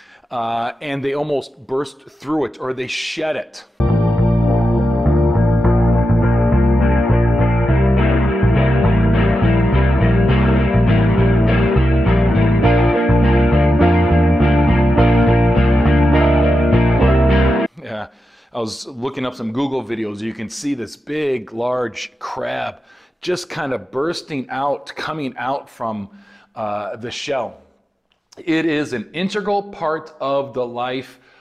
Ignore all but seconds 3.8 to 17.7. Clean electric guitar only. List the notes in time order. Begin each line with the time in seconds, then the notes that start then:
3.89 A#2 F3 A#3 D4
4.17 F3 A#3 D4
4.47 A#2 F3 A#3 D4
4.76 F3 A#3 D4
5.05 A#2 F3 A#3 D4
5.34 F3 A#3 D4
5.64 A#2 F3 A#3 D4
5.92 F3 A#3 D4
6.21 A#2 F3 A#3 D4
6.51 F3 A#3 D4
6.80 A#2 F3 A#3 D4
7.09 F3 A#3 D4
7.38 A#2 F3 A#3 D4
7.68 G3 A#3 E4
7.97 C3 G3 A#3 E4
8.26 G3 A#3 E4
8.54 C3 G3 A#3 E4
8.85 G3 A#3 E4
9.13 C3 G3 A#3 E4
9.42 G3 A#3 E4
9.72 C3 G3 A#3 E4
10.00 G3 A#3 E4
10.28 C3 G3 A#3 E4
10.57 G3 A#3 E4
10.87 C3 G3 A#3 E4
11.18 G3 A#3 E4
11.47 C3 G3 A#3 E4
11.76 G3 A#3 E4
12.05 C3 G3 A#3 E4
12.35 G3 A#3 E4
12.63 A#2 F3 A#3 D4
12.93 F3 A#3 D4
13.21 A#2 F3 A#3 D4
13.52 F3 A#3 D4
13.80 A#2 F3 A#3 D4
14.10 F3 A#3 D4
14.39 A#2 F3 A#3 D4
14.67 F3 A#3 D4
14.97 A#2 F3 A#3 D4
15.26 F3 A#3 D4
15.54 A#2 F3 A#3 D4
15.85 F3 A#3 D4
16.13 A#2 F3 A#3 D4
16.41 F3 A#3 D4
16.71 A#2 F3 A#3 D4
17.00 G3 A#3 E4
17.29 C3 G3 A#3 E4
17.58 G3 A#3 E4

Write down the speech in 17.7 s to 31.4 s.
Uh, I was looking up some Google videos. You can see this big, large crab just kind of bursting out, coming out from uh, the shell. It is an integral part of the life